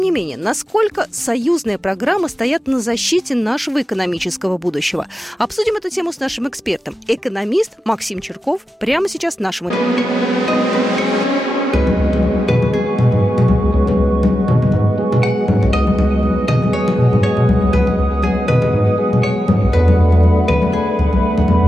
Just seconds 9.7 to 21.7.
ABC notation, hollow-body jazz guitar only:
X:1
M:4/4
L:1/8
Q:"Swing 16ths" 1/4=120
K:C#m
V:1 name="Hollow-body jazz guitar"
B c2 d B c z2 | B3 B G3 z | z6 f2 | d3 d c2 c2 |
B2 G B3 c2 | B3 B G3 z |]